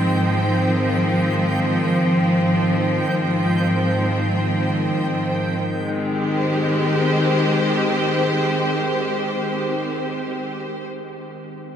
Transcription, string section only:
0.00 5.60 G#2 medium
0.00 5.58 D#3 medium
0.00 5.60 F3 medium
0.00 5.60 C4 medium
0.00 5.61 C5 medium
0.00 5.60 G5 medium
5.59 10.15 D#3 medium
5.74 10.30 G#3 medium
5.94 10.50 C4 medium
6.12 10.68 G4 medium
6.31 10.87 C5 medium

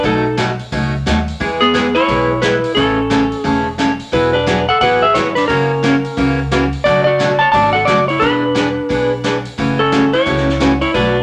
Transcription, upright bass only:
0.04 0.58 B1 medium
0.72 1.01 C#2 medium
1.06 1.35 D#2 medium
1.40 1.95 E2 medium
2.08 2.63 B1 medium
2.77 3.31 A1 medium
3.44 3.99 E1 medium
4.13 4.67 E1 medium
4.81 5.10 A1 medium
5.15 5.44 G#1 medium
5.49 6.04 F#1 medium
6.17 6.72 C#2 medium
6.85 7.40 F#1 medium
7.53 7.83 G#1 medium
7.87 8.17 F#1 medium
8.22 8.76 E1 medium
8.90 9.44 B1 medium
9.58 10.13 F#1 medium
10.26 10.81 C#2 medium
10.94 11.22 B1 medium

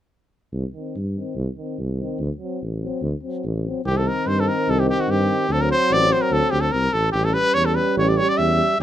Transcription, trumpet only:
3.86 3.99 G4 medium
3.97 4.09 A4 medium
4.07 4.29 A#4 medium
4.27 4.41 C5 medium
4.40 4.49 A4 medium
4.48 4.71 A#4 medium
4.70 4.81 A4 medium
4.80 4.89 G4 medium
4.89 5.02 G4 medium
5.00 5.12 F#4 medium
5.10 5.54 G4 medium
5.52 5.63 A4 medium
5.61 5.71 A#4 medium
5.71 5.94 C5 medium
5.93 6.14 D5 loud
6.12 6.23 C5 medium
6.22 6.34 A#4 medium
6.33 6.52 A4 medium
6.51 6.62 G4 medium
6.61 6.73 A4 medium
6.72 6.95 A#4 medium
6.93 7.11 A4 medium
7.12 7.26 G4 medium
7.25 7.35 A4 medium
7.34 7.56 B4 medium
7.54 7.67 C#5 loud
7.66 7.77 A4 medium
7.75 7.96 B4 medium
7.98 8.10 C#5 medium
8.09 8.18 D5 medium
8.17 8.30 C#5 medium
8.29 8.39 D5 medium
8.37 8.79 E5 medium

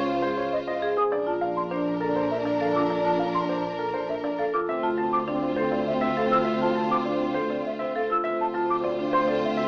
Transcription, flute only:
0.52 0.58 D#5 medium
0.82 0.88 F5 medium
0.98 1.04 D#6 medium
1.27 1.33 A5 soft
1.57 1.63 C6 medium
2.31 2.37 E5 medium
2.61 2.67 F5 medium
2.76 2.82 D6 medium
3.05 3.11 A5 soft
3.35 3.41 C6 medium
4.09 4.15 E5 medium
4.39 4.45 F5 medium
4.54 4.60 D6 medium
4.83 4.89 A5 medium
5.13 5.19 D6 medium
5.88 5.94 E5 medium
6.18 6.24 F5 medium
6.32 6.38 E6 medium
6.62 6.68 A5 soft
6.91 6.97 D6 medium
7.66 7.72 E5 medium
7.96 8.02 F5 medium
8.11 8.17 E6 medium
8.41 8.47 A5 medium
8.70 8.76 D6 medium
9.14 9.20 C6 medium
9.45 9.51 E5 medium

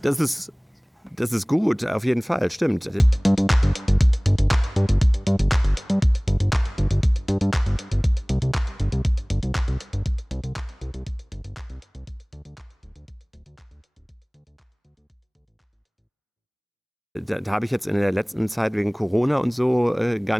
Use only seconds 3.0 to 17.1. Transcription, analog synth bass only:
3.25 3.34 G2 loud
3.38 3.47 G2 medium
3.63 3.72 G1 medium
3.88 3.97 G1 medium
4.26 4.35 G1 medium
4.39 4.48 G1 medium
4.76 4.86 G2 medium
4.89 4.98 G1 medium
5.27 5.36 G2 loud
5.39 5.49 G1 medium
5.64 5.74 G1 medium
5.90 5.99 G2 medium
6.28 6.37 G1 medium
6.40 6.50 G1 medium
6.78 6.87 G1 medium
6.91 7.00 G1 medium
7.28 7.38 G2 medium
7.41 7.50 G2 medium
7.66 7.76 G1 medium
7.92 8.01 G1 medium
8.29 8.39 C2 loud
8.42 8.51 C2 medium
8.80 8.89 G1 medium
8.92 9.02 C2 medium
9.30 9.40 G1 medium
9.43 9.52 C2 medium
9.68 9.77 C2 medium
9.93 10.03 G1 medium
10.31 10.40 C2 medium
10.44 10.53 C2 medium
10.81 10.91 C2 medium
10.94 11.03 C2 medium
11.32 11.41 G1 medium
11.45 11.54 G1 medium
11.70 11.79 C2 medium
11.95 12.04 C2 medium
12.33 12.42 D2 medium
12.45 12.55 D2 medium
12.83 12.92 D1 medium
12.96 13.05 D2 medium
13.34 13.43 D1 medium
13.46 13.55 D2 medium
13.71 13.81 D2 medium
13.97 14.06 D1 medium
14.34 14.44 D2 medium
14.47 14.56 D2 medium
14.85 14.94 D2 medium
14.97 15.07 D2 medium
15.35 15.45 D2 medium
15.48 15.57 A1 medium
15.73 15.82 A1 medium
15.98 16.08 A1 medium

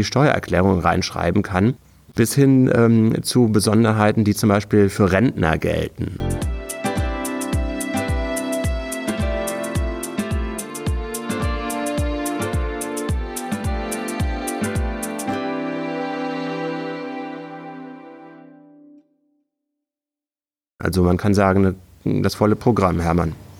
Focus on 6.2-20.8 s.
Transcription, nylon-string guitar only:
6.20 6.39 A3 medium
6.20 6.40 D4 medium
6.20 6.40 F4 medium
6.20 6.41 G4 medium
6.20 6.41 B4 medium
6.84 6.94 C4 medium
6.84 6.94 D4 medium
6.84 6.94 E4 medium
6.84 6.94 G4 medium
6.84 6.95 B4 medium
6.95 7.92 C4 medium
6.95 7.92 D4 medium
6.95 7.93 E4 medium
6.95 7.93 G4 medium
7.00 7.94 C5 medium
7.94 8.61 C4 medium
7.94 8.62 D4 medium
7.94 8.62 E4 medium
7.94 8.63 G4 medium
7.98 8.63 B4 medium
9.07 9.16 A3 medium
9.07 9.17 E4 medium
9.07 9.17 F4 medium
9.07 9.17 G4 medium
9.07 9.17 C5 medium
9.17 10.14 A3 medium
9.17 10.14 E4 medium
9.17 10.15 F4 medium
9.17 10.15 G4 medium
9.22 10.16 D5 medium
10.18 10.56 A3 medium
10.18 10.57 E4 medium
10.18 10.57 F4 medium
10.18 10.57 G4 medium
10.18 10.57 C5 medium
11.29 11.38 A#3 medium
11.29 11.39 D4 medium
11.29 11.39 F4 medium
11.29 11.39 A4 medium
11.29 11.39 C5 medium
11.39 12.36 A#3 medium
11.39 12.37 D4 medium
11.39 12.37 F4 medium
11.39 12.37 A4 medium
11.44 12.38 D5 medium
12.39 13.06 A#3 medium
12.39 13.06 D4 medium
12.39 13.07 F4 medium
12.39 13.07 A4 medium
12.39 13.08 C5 medium
13.51 13.61 A3 medium
13.51 13.61 D4 medium
13.51 13.61 F4 medium
13.51 13.61 G4 medium
13.51 13.62 B4 medium
13.63 14.59 A3 medium
13.63 14.59 D4 medium
13.63 14.59 F4 medium
13.63 14.60 G4 medium
13.67 14.61 D5 medium
14.61 15.27 A3 medium
14.61 15.28 D4 medium
14.61 15.29 F4 medium
14.61 15.29 G4 medium
14.61 15.30 B4 medium
15.27 18.97 C4 medium
15.27 18.98 D4 medium
15.27 18.99 E4 medium
15.32 18.99 G4 medium
15.32 19.00 B4 medium

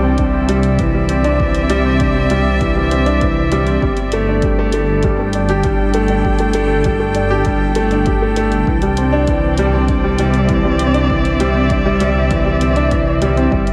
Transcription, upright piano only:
0.00 0.79 E3 medium
0.00 0.49 G3 loud
0.00 0.03 C4 medium
0.00 0.17 C4 medium
0.00 0.18 D4 loud
0.18 0.27 D4 medium
0.33 0.48 C4 medium
0.49 0.63 G3 loud
0.79 0.88 E3 medium
0.94 1.09 G3 medium
1.09 1.24 C4 medium
1.24 1.39 D4 loud
1.40 1.54 E3 medium
1.70 1.79 G3 loud
1.85 2.00 C4 medium
2.00 2.09 D4 medium
2.15 2.30 C4 medium
2.31 2.45 G3 loud
2.61 2.70 E3 medium
2.76 2.90 G3 medium
2.91 3.06 C4 medium
3.06 3.21 D4 loud
3.22 3.36 E3 medium
3.52 3.61 G3 loud
3.67 3.82 C4 medium
3.82 3.97 G3 medium
4.13 4.22 A3 loud
4.28 4.42 D4 medium
4.44 4.52 G4 medium
4.59 4.72 A3 loud
4.74 4.88 A3 medium
5.04 5.12 G3 medium
5.20 5.34 A3 medium
5.35 5.49 D4 medium
5.49 5.64 G4 loud
5.64 5.79 G3 medium
5.94 6.03 A3 loud
6.10 6.24 D4 medium
6.24 6.33 G4 medium
6.40 6.53 A3 medium
6.55 6.69 A3 loud
6.85 6.94 G3 medium
7.00 7.15 A3 medium
7.15 7.30 D4 medium
7.30 7.45 G4 loud
7.46 7.60 G3 medium
7.76 7.85 A3 loud
7.92 8.06 D4 medium
8.07 8.15 G4 medium
8.22 8.35 A3 loud
8.37 8.51 A3 loud
8.68 8.76 E3 medium
8.82 8.97 G3 medium
8.98 9.12 C4 medium
9.12 9.27 D4 loud
9.28 9.43 E3 medium
9.59 9.67 G3 loud
9.74 9.88 C4 medium
9.89 9.97 D4 medium
10.04 10.18 G3 medium
10.19 10.33 G3 loud
10.49 10.58 E3 medium
10.64 10.79 G3 medium
10.80 10.94 C4 medium
10.94 11.09 D4 medium
11.10 11.24 E3 medium
11.40 11.49 G3 loud
11.55 11.70 C4 medium
11.71 11.79 D4 medium
11.85 11.99 G3 loud
12.01 12.15 G3 medium
12.31 12.39 E3 medium
12.46 12.60 G3 medium
12.62 12.76 C4 medium
12.76 12.91 D4 loud
12.92 13.06 E3 medium
13.22 13.30 G3 loud
13.37 13.51 C4 medium
13.51 13.66 G3 medium

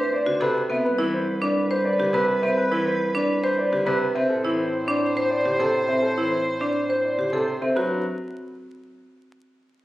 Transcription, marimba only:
0.00 0.16 B4 medium
0.26 0.45 F#4 medium
0.41 0.59 A4 medium
0.70 0.88 C4 medium
0.99 1.17 E4 medium
1.42 1.60 D4 medium
1.71 1.89 C5 medium
2.00 2.18 G4 medium
2.14 2.33 B4 medium
2.43 2.61 C4 medium
2.72 2.90 E4 medium
3.15 3.33 D4 loud
3.44 3.62 C5 medium
3.73 3.91 G4 medium
3.87 4.05 B4 medium
4.16 4.34 C4 medium
4.45 4.63 E4 loud
4.88 5.07 D4 medium
5.17 5.35 C5 medium
5.45 5.64 G4 medium
5.60 5.79 A4 medium
5.89 6.07 C4 medium
6.18 6.36 E4 medium
6.61 6.80 D4 medium
6.90 7.08 C5 medium
7.19 7.37 G4 medium
7.33 7.52 A4 medium
7.62 7.81 C4 medium
7.77 8.03 F#4 medium

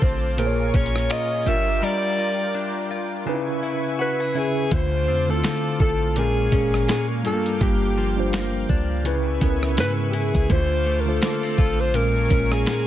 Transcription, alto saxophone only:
0.03 0.40 C5 medium
0.39 0.77 A#4 loud
0.75 1.13 C#5 loud
1.12 1.49 D#5 loud
1.48 1.86 E5 loud
1.84 2.92 D5 loud
4.01 4.39 B4 loud
4.38 4.75 G#4 loud
4.73 5.32 C5 loud
5.30 5.81 A4 loud
5.81 6.14 A4 loud
6.18 6.85 G#4 loud
6.90 7.06 G#4 medium
7.26 7.64 A4 medium
7.63 8.34 G4 medium
9.79 9.93 B4 loud
10.09 10.17 G4 medium
10.16 10.53 G#4 loud
10.51 11.01 C5 loud
11.00 11.10 A#4 medium
11.08 11.59 A4 loud
11.59 11.82 A4 medium
11.80 11.96 C5 loud
11.95 12.54 A#4 loud
12.52 12.87 G#4 loud

